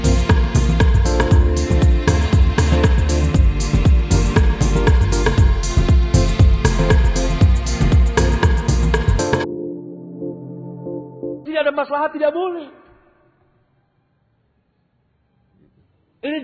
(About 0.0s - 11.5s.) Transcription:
Already playing: C3 F3 A#3 F4
0.04 A#1 C4 F4 A#4 C5, mid tom, open hi-hat, high conga, low conga, shaker
0.19 muted conga, shaker
0.29 A#1, kick, cross-stick, high conga, shaker
0.44 muted conga
0.55 A#1, open hi-hat, high conga, low conga, shaker
0.68 muted conga, high conga, shaker
0.80 kick, cross-stick, shaker
0.94 A#1, mid tom, shaker
1.05 D4 F4 A4 C5, open hi-hat, muted conga, shaker
1.20 cross-stick, low conga, shaker
1.31 D2 D3 A3 C4 F4, kick, mid tom, muted conga, shaker
1.57 open hi-hat, muted conga, shaker
1.70 C2, high conga, low conga, shaker
1.82 kick, shaker
1.96 muted conga
2.07 D2 D4 F4 A4 C5, cross-stick, mid tom, open hi-hat, high conga, low conga, shaker
2.21 muted conga, shaker
2.33 D2, kick, mid tom, high conga, shaker
2.47 muted conga
2.58 D2, cross-stick, open hi-hat, low conga, shaker
2.72 D4 F4 A4 C5, muted conga, high conga, shaker
2.84 kick, cross-stick, shaker
2.98 D2, shaker
3.09 D4 F4 A4 C5, open hi-hat, muted conga, shaker
3.23 high conga, shaker
3.34 G1 G3 A#3 F4, kick, mid tom, muted conga, shaker
3.60 open hi-hat, muted conga, shaker
3.73 F1, high conga, low conga, shaker
3.85 kick, shaker
3.99 muted conga
4.11 G1 D4 F4 G4 A#4, mid tom, open hi-hat, high conga, low conga, shaker
4.25 muted conga, shaker
4.36 G1, kick, cross-stick, high conga, shaker
4.50 muted conga
4.61 G1, open hi-hat, high conga, low conga, shaker
4.75 D4 F4 G4 A#4, muted conga, high conga, shaker
4.87 kick, cross-stick, shaker
5.01 G1, mid tom, shaker
5.12 D4 F4 G4 A#4, open hi-hat, muted conga, shaker
5.26 cross-stick, low conga, shaker
5.38 F1 C3 F3 A3, kick, mid tom, muted conga, shaker
5.63 open hi-hat, muted conga, shaker
5.77 D1, high conga, low conga, shaker
5.89 kick, shaker
6.03 muted conga
6.14 F1 C4 F4 A4 C5, mid tom, open hi-hat, high conga, low conga, shaker
6.28 muted conga, shaker
6.39 F1, kick, mid tom, high conga, shaker
6.54 muted conga
6.65 F1, cross-stick, open hi-hat, low conga, shaker
6.78 C4 F4 A4 C5, muted conga, high conga, shaker
6.90 kick, cross-stick, shaker
7.04 F1, shaker
7.15 C4 F4 A4 C5, open hi-hat, muted conga, shaker
7.30 high conga, shaker
7.41 A#1 A#3, kick, mid tom, muted conga, shaker
7.56 shaker
7.66 open hi-hat, muted conga, shaker
7.81 F1, high conga, low conga, shaker
7.92 kick, shaker
8.06 muted conga, shaker
8.17 A#1 C4 F4 A#4 C5, cross-stick, mid tom, open hi-hat, high conga, low conga, shaker
8.32 muted conga, shaker
8.43 A#1, kick, cross-stick, high conga, shaker
8.57 muted conga, shaker
8.68 A#1, open hi-hat, high conga, low conga, shaker
8.82 muted conga, high conga, shaker
8.94 cross-stick, shaker
9.08 F1, mid tom, shaker
9.19 D4 F4 A4 C5, open hi-hat, muted conga, shaker
9.32 cross-stick, low conga, shaker
9.45 C3 F3 D4 A4, crash
10.21 D4 F4 A4 C5
10.86 D4 F4 A4 C5
11.23 D4 F4 A4 C5

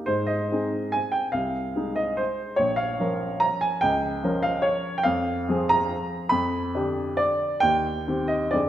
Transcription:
0.06 G#2 C5
0.27 D#5
0.52 C4 D#4 G#4
0.92 G#5
1.12 G5
1.32 C2 F5
1.76 G#3 D#4 G#4
1.96 D#5
2.17 C5
2.56 A#1 C#5
2.76 F5
2.99 F3 C#4 A#4
3.40 A#5
3.61 G#5
3.81 C#2 G5
4.24 F3 C#4 A#4
4.43 F5
4.62 C#5
4.98 G5
5.03 F2 F5
5.49 F3 C4 G#4
5.69 A#5
6.29 F2 B5
6.75 D3 D4 G4
7.17 D5
7.60 D#2 G5
8.07 D#3 C4 G4
8.28 D#5
8.51 F2 D3 C4 G#4 D5

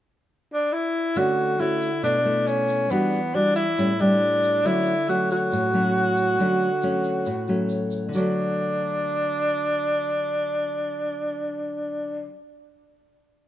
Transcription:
0.53 D4
0.73 E4
1.15 D3 A3 C#4 F#4, shaker
1.38 shaker
1.59 A3 C#4 E4 F#4, shaker
1.81 shaker
2.03 B2 A3 D4 E4, shaker
2.25 A3 E4, shaker
2.47 C#4, shaker
2.69 shaker
2.90 E3 G3 B3 D4 F#4, shaker
3.12 shaker
3.34 G3 D4 F#4
3.56 E4, shaker
3.78 A2 G3 C#4 E4, shaker
3.99 G3 D4 E4, shaker
4.43 shaker
4.65 D3 F#3 A3 C#4 E4, shaker
4.86 shaker
5.08 F#3 A3 C#4 F#4, shaker
5.30 F#4, shaker
5.52 A2, shaker
5.73 F#3 A3 C#4, shaker
6.17 shaker
6.39 D3 F#3 A3 C#4, shaker
6.61 shaker
6.82 F#3 A3 C#4, shaker
7.04 shaker
7.26 A2, shaker
7.48 F#3 A3 C#4, shaker
7.69 shaker
7.91 shaker
8.09 D3
8.13 F#3 D4, shaker
8.19 A3

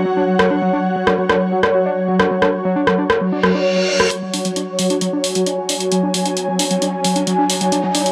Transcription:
Already playing: F#3 F#4 C#5 F#5
0.05 F#3
0.17 D4
0.39 F#3, cross-stick
0.50 D4
0.62 F#3
0.73 D4
0.96 F#3
1.07 D4, cross-stick
1.18 F#3
1.29 D4, cross-stick
1.52 F#3
1.63 D4, cross-stick
1.74 F#3
1.86 D4
2.08 F#3
2.20 D4, cross-stick
2.31 F#3
2.42 D4, cross-stick
2.65 F#3
2.76 D4
2.87 F#3, cross-stick
2.98 D4
3.10 cross-stick
3.21 F#3, reverse cymbal
3.32 D4
3.43 F#3, cross-stick
3.55 D4
3.77 F#3
3.89 D4
4.00 F#3, cross-stick
4.11 F#3, closed hi-hat, riser
4.22 F#3
4.34 D4, open hi-hat
4.45 F#3, closed hi-hat
4.56 D4, closed hi-hat
4.79 F#3 G#5, open hi-hat
4.90 D4, closed hi-hat
5.01 F#3, closed hi-hat
5.13 D4
5.24 open hi-hat
5.35 F#3, closed hi-hat
5.46 D4, closed hi-hat
5.58 F#3
5.69 D4, open hi-hat
5.80 closed hi-hat
5.92 F#3, closed hi-hat
6.03 D4
6.14 F#3, open hi-hat
6.26 D4, closed hi-hat
6.37 closed hi-hat
6.48 F#3
6.59 D4, open hi-hat
6.71 F#3, closed hi-hat
6.82 D4, closed hi-hat
7.04 F#3, open hi-hat
7.16 D4, closed hi-hat
7.27 F#3, closed hi-hat
7.38 D4
7.50 open hi-hat
7.61 F#3, closed hi-hat
7.72 D4, closed hi-hat
7.83 F#3
7.95 D4, open hi-hat
8.06 closed hi-hat

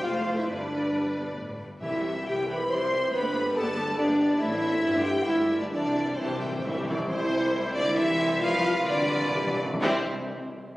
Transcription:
0.03 F1 F2 A3 F4 C5 D5 F5
0.38 E4 E5
0.48 G1 G2 G3 D4 B4 D5
0.93 G2
1.15 B2
1.37 A2
1.59 G2
1.80 C2 C3 E3 E4 G4 E5
1.92 G3 E4 C5
2.03 E3 G4 E5
2.14 G3 E4 C5
2.25 C2 C3 E3 G4 E5 G5
2.34 G3 E4 C5
2.46 E3 G4 B4 E5 B5
2.57 G3 E4 C5
2.68 C2 C3 E3 G4 C5 E5 C6
2.78 G3 E4 C5
2.90 E3 G4 E5
3.00 G3 E4 C5
3.12 G1 G2 B3 G4 B4 B5
3.23 G3 B4 D5
3.34 B3 G4 B4
3.45 G3 B4 D5
3.55 G1 G2 B3 G4 A4 B4 A5
3.66 G3 B4 D5
3.77 B3 G4 B4
3.87 G3 B4 D5
3.97 G1 G2 B3 D4 G4 B4 D5
4.08 G3 B4 D5
4.19 B3 G4 B4
4.30 G3 B4 D5
4.38 A1 A2 A3 E4 A4 E5
4.51 C4 A4 C5
4.62 A3 E4 A4
4.73 C4 A4 C5
4.83 G1 G2 G3 E4 E5
4.95 C4 G4 C5
5.03 G3 E4 G4 E5 G5
5.15 C4 G4 C5
5.22 E4 A4
5.26 G1 G2 G3 E4 F4 E5
5.35 A3 G4 B4
5.47 G3 F4 A4
5.57 A3 D4 G4 B4 D5
5.61 D4
5.69 C2 C3 E3 D4 E4 D5 E5
5.80 C3 G3 G4 C5
5.88 C3
5.94 C3 E3 E4 E5
6.04 C3 G3 G4 C5
6.11 C3
6.16 C2 C3 E3 C4 E4 C5 A5
6.27 C3 G3 G4
6.35 C3
6.40 C3 E3 E4 G5
6.51 C3 G3 G4
6.58 C3
6.63 C2 C3 E3 E4 E5
6.67 C3
6.74 C3 G3 G4
6.83 C3 E3 E4 D5
6.90 C3
6.98 C3 G3 G4
7.08 C2 C3 G3 E4 C5
7.74 D3 D5
7.96 E3 G3 E4 C5 E5
8.40 C3 F3 G3 F4 B4 F5
8.49 C3
8.57 C3
8.64 C3
8.72 C3
8.80 C3
8.85 C3 D3 G3 F4 B4 D5
8.96 C3
9.04 C3
9.12 C3
9.21 C3
9.30 C3
9.35 C3 G4
9.46 C3
9.55 C3
9.64 C3
9.73 C3
9.82 C2 C3 G3 C4 E4 C5 E5

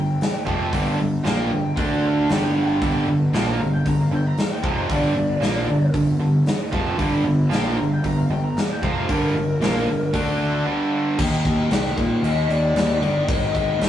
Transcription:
Already playing: G1 G2 D3 G5
0.21 snare, open hi-hat
0.46 F1 F2 C3 F3, kick
0.71 G1 G2 D3 G3, kick, open hi-hat
0.99 G1 G2 D3
1.24 A#1 A#2 F3 A#3 G5, snare, open hi-hat
1.51 G1 G2 D3
1.76 D2 D3 A3 D4 C6, kick, open hi-hat
2.05 F5
2.29 G1 G2 D3 G3 G5, snare, open hi-hat
2.56 G5
2.81 G1 G2 D3 G3, kick, open hi-hat
3.07 G1 G2 D3
3.33 A#1 A#2 F3 A#3 G5, snare, open hi-hat
3.47 A#5
3.59 G1 G2 D3 F5
3.73 G5
3.86 G1 G2 D3 A#5, kick, open hi-hat
4.00 F5
4.12 G1 G2 D3 G5
4.26 A#5
4.38 F5, snare, open hi-hat
4.53 G5
4.62 F1 F2 C3 F3, kick
4.67 A#5
4.80 F5
4.89 G1 G2 D3 G3, kick, open hi-hat
4.93 D5
5.15 G1 G2 D3
5.41 A#1 A#2 F3 A#3, snare, open hi-hat
5.67 G1 G2 D3
5.94 G1 G2 D3, kick, open hi-hat
6.19 G1 G2 D3
6.46 snare, open hi-hat
6.72 F1 F2 C3 F3, kick
6.98 G1 G2 D3 G3, kick, open hi-hat
7.24 G1 G2 D3
7.51 A#1 A#2 F3 A#3 G5, snare, open hi-hat
7.67 A#5
7.79 G1 G2 D3 F5
7.93 G5
8.04 G1 G2 D3 A#5, kick, open hi-hat
8.18 F5
8.30 G1 G2 D3 G5
8.44 A#5
8.57 F5, snare, open hi-hat
8.72 G5
8.82 F1 F2 C3 F3 A#5, kick
8.98 F5
9.07 G1 G2 D3 G3, kick, open hi-hat
9.13 A#4
9.35 G1 G2 D3
9.60 A#1 A#2 F3 A#3, snare, open hi-hat
9.86 G1 G2 D3
10.13 D2 D3 A3 D4, kick, open hi-hat
10.66 G2 D3 G3
11.16 D#2 D#3 A#3 D#4 G5, kick, crash
11.45 D#2, kick, crash
11.70 C2 G5, snare, crash
11.86 snare
11.97 A#2 F5, kick, crash
12.22 D#2 D#5, crash
12.49 D#2 D5, crash
12.74 D#2, snare, crash
13.00 G1 A#3 D#4 D5, crash
13.05 D#3
13.25 G#1 G#2 D#5, kick, crash
13.30 D#3 G#3
13.53 D#5, kick, crash
13.79 G#1 C5, snare, crash

